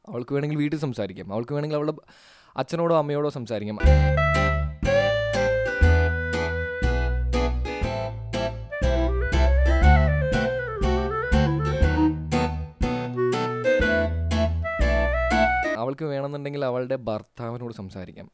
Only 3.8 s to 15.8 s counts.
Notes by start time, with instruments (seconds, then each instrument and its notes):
3.83 upright bass D2, steel-string acoustic guitar D3 G3 C4 D4 G4, clarinet C5
4.17 clarinet E5
4.34 steel-string acoustic guitar D3 G3 C4 D4 G4
4.83 upright bass A1, steel-string acoustic guitar D3 G3 C4 D4 G4
4.87 clarinet D5
5.33 steel-string acoustic guitar D3 G3 C4 D4 G4, clarinet C5
5.65 steel-string acoustic guitar C4 D4 G4, clarinet B4
5.81 upright bass E2, steel-string acoustic guitar E3 B3 D4 G#4
6.33 steel-string acoustic guitar E3 B3 D4 G#4
6.82 upright bass B1, steel-string acoustic guitar E3 B3 D4 G#4
7.33 steel-string acoustic guitar E3 B3 D4 G#4
7.65 steel-string acoustic guitar B3 D4 G#4
7.81 upright bass A1, steel-string acoustic guitar E3 G3 C4 E4 A4
8.33 steel-string acoustic guitar E3 G3 C4 E4 A4
8.72 clarinet D5
8.82 upright bass B1, steel-string acoustic guitar E3 G3 C4 E4 A4, clarinet C5
8.97 clarinet E4
9.08 clarinet G4
9.22 clarinet B4
9.32 upright bass C2, steel-string acoustic guitar E3 G3 C4 E4 A4, clarinet C5
9.46 clarinet C#5
9.58 clarinet D5
9.66 steel-string acoustic guitar C4 E4 A4
9.71 clarinet E5
9.81 upright bass D2, steel-string acoustic guitar D3 A3 C4 F#4 A4, clarinet F#5
9.97 clarinet E5
10.08 clarinet D5
10.22 clarinet C5
10.32 upright bass B1, steel-string acoustic guitar D3 A3 C4 F#4 A4, clarinet B4
10.46 clarinet C5
10.59 clarinet B4
10.68 clarinet A4
10.77 upright bass C2, clarinet G4
10.82 steel-string acoustic guitar D3 A3 C4 F#4 A4, clarinet F#4
10.98 clarinet G4
11.10 clarinet A4
11.23 clarinet B4
11.31 upright bass D2, steel-string acoustic guitar D3 A3 C4 F#4 A4, clarinet C5
11.47 clarinet E4
11.59 clarinet A4
11.65 steel-string acoustic guitar C4 F#4 A4
11.72 clarinet C5
11.81 upright bass D#2, steel-string acoustic guitar D#3 F#3 B3 D#4 A4, clarinet B4
11.97 clarinet D#4
12.32 steel-string acoustic guitar D#3 F#3 B3 D#4 A4
12.81 upright bass B2, steel-string acoustic guitar D#3 F#3 B3 D#4 A4
13.16 clarinet F#4
13.32 steel-string acoustic guitar D#3 F#3 B3 D#4 A4, clarinet A4
13.64 steel-string acoustic guitar B3 D#4 A4, clarinet C5
13.79 upright bass E2, steel-string acoustic guitar E3 A3 D4 E4 A4, clarinet B4
14.31 steel-string acoustic guitar E3 A3 D4 E4 A4
14.65 clarinet E5
14.79 upright bass B1, steel-string acoustic guitar E3 A3 D4 E4 A4, clarinet D5
15.14 clarinet E5
15.30 steel-string acoustic guitar E3 A3 D4 E4 A4, clarinet F#5
15.63 steel-string acoustic guitar D4 E4 A4, clarinet D#5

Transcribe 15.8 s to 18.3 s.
അവൾക്ക് വേണമെന്നുണ്ടെങ്കിൽ അവളുടെ ഭർത്താവിനോട് സംസാരിക്കാം.